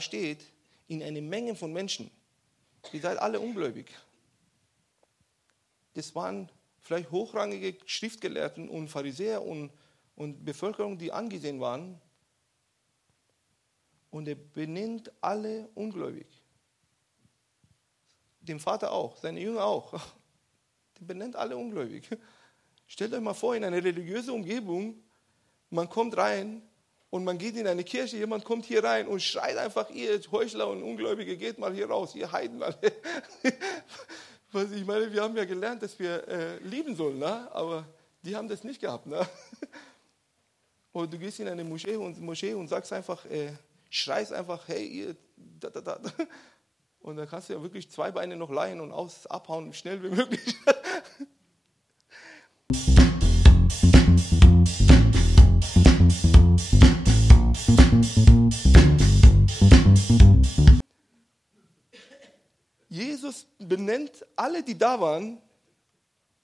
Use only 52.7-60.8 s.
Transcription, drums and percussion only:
52.73 open hi-hat
52.96 kick, snare, closed hi-hat
53.21 open hi-hat
53.45 kick, closed hi-hat
53.70 open hi-hat
53.93 kick, snare, closed hi-hat
54.17 open hi-hat
54.42 kick, closed hi-hat
54.66 open hi-hat
54.88 kick, snare, closed hi-hat
55.13 snare, open hi-hat
55.38 kick, closed hi-hat
55.62 open hi-hat
55.85 kick, snare, closed hi-hat
56.10 open hi-hat
56.34 kick, closed hi-hat
56.58 open hi-hat
56.81 kick, snare, closed hi-hat
57.05 snare, open hi-hat
57.30 kick, closed hi-hat
57.54 open hi-hat
57.77 kick, snare, closed hi-hat
58.03 open hi-hat
58.27 kick, closed hi-hat
58.51 open hi-hat
58.74 kick, snare, closed hi-hat
58.98 snare, open hi-hat
59.23 kick, closed hi-hat
59.48 open hi-hat
59.71 kick, snare, closed hi-hat
59.96 open hi-hat
60.20 kick, closed hi-hat
60.43 open hi-hat
60.68 kick, high tom

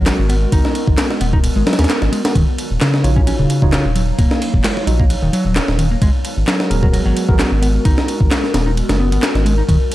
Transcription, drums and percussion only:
0.06 snare, clap, ride
0.30 ride
0.52 kick, ride
0.65 snare
0.75 ride
0.88 kick
0.98 snare, clap, ride
1.10 snare
1.21 ride
1.33 kick
1.44 ride
1.67 snare, ride
1.73 snare, ride
1.79 snare, ride
1.84 snare, ride
1.89 snare, clap, ride
2.02 snare
2.13 ride
2.25 snare, ride
2.35 kick, ride
2.58 ride
2.81 snare, clap, ride
2.94 snare
3.04 ride
3.17 kick
3.27 ride
3.50 ride
3.62 kick
3.73 snare, clap, ride
3.96 ride
4.19 kick, ride
4.31 snare
4.42 ride
4.54 kick
4.64 snare, clap, ride
4.77 snare
4.87 ride
5.00 kick
5.10 ride
5.33 ride
5.56 snare, clap, ride
5.68 snare
5.79 ride
6.02 kick, ride
6.25 ride
6.47 snare, clap, ride
6.60 snare
6.71 ride
6.83 kick
6.94 ride
7.17 ride
7.29 kick
7.39 snare, clap, ride
7.63 ride
7.85 kick, ride
7.98 snare
8.08 ride
8.21 kick
8.31 snare, clap, ride
8.44 snare
8.54 snare, ride
8.77 ride
8.89 snare, ride
9.12 ride
9.23 snare, clap, ride
9.35 snare
9.46 ride
9.69 kick, ride

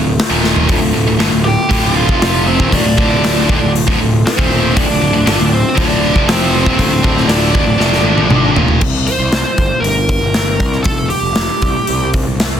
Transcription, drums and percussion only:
0.19 snare, open hi-hat
0.44 snare
0.56 floor tom
0.69 kick, open hi-hat
1.20 snare, open hi-hat
1.71 kick, open hi-hat
2.09 kick
2.22 snare, open hi-hat
2.60 kick
2.72 kick, open hi-hat
2.98 kick
3.24 snare, open hi-hat
3.49 kick
3.76 open hi-hat
3.88 kick
4.27 snare, open hi-hat
4.39 kick
4.77 kick, open hi-hat
5.27 snare, open hi-hat
5.77 kick, open hi-hat
6.16 kick
6.29 snare, open hi-hat
6.66 kick
6.79 kick, open hi-hat
7.04 kick
7.17 snare
7.29 snare, open hi-hat
7.55 kick
7.80 snare
7.93 snare
8.18 high tom
8.30 mid tom
8.56 floor tom
8.68 floor tom
8.81 kick, crash
9.07 open hi-hat
9.32 snare, open hi-hat
9.58 kick, open hi-hat
9.84 open hi-hat
10.09 kick, open hi-hat
10.34 snare, open hi-hat
10.60 kick, open hi-hat
10.73 snare
10.84 kick, open hi-hat
11.10 open hi-hat
11.36 snare, open hi-hat
11.62 kick, open hi-hat
11.87 open hi-hat
12.14 kick, open hi-hat
12.40 snare, open hi-hat

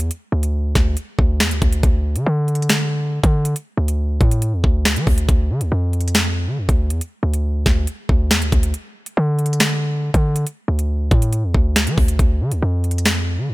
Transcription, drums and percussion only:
0.11 closed hi-hat
0.43 closed hi-hat
0.75 kick, snare, closed hi-hat
0.97 closed hi-hat
1.19 kick
1.40 snare, closed hi-hat
1.51 closed hi-hat
1.62 kick, closed hi-hat
1.73 closed hi-hat
1.83 kick, closed hi-hat
2.16 closed hi-hat
2.48 closed hi-hat
2.55 closed hi-hat
2.62 closed hi-hat
2.69 snare, closed hi-hat
3.23 kick, closed hi-hat
3.45 closed hi-hat
3.56 closed hi-hat
3.88 closed hi-hat
4.21 kick, closed hi-hat
4.31 closed hi-hat
4.42 closed hi-hat
4.64 kick
4.85 snare, closed hi-hat
4.96 closed hi-hat
5.07 kick, open hi-hat
5.18 closed hi-hat
5.29 kick, closed hi-hat
5.61 closed hi-hat
5.93 closed hi-hat
6.01 closed hi-hat
6.08 closed hi-hat
6.15 snare, closed hi-hat
6.69 kick, closed hi-hat
6.90 closed hi-hat
7.01 closed hi-hat
7.34 closed hi-hat
7.66 kick, snare, closed hi-hat
7.87 closed hi-hat
8.09 kick
8.31 snare, closed hi-hat
8.42 closed hi-hat
8.52 kick, closed hi-hat
8.63 closed hi-hat
8.74 closed hi-hat
9.06 closed hi-hat
9.39 closed hi-hat
9.46 closed hi-hat
9.53 closed hi-hat
9.60 snare, closed hi-hat
10.14 kick, closed hi-hat
10.36 closed hi-hat
10.47 closed hi-hat
10.79 closed hi-hat
11.11 kick, closed hi-hat
11.22 closed hi-hat
11.33 closed hi-hat
11.54 kick
11.76 snare, closed hi-hat
11.87 closed hi-hat
11.98 kick, open hi-hat
12.08 closed hi-hat
12.19 kick, closed hi-hat
12.52 closed hi-hat
12.84 closed hi-hat
12.91 closed hi-hat
12.98 closed hi-hat
13.05 snare, closed hi-hat

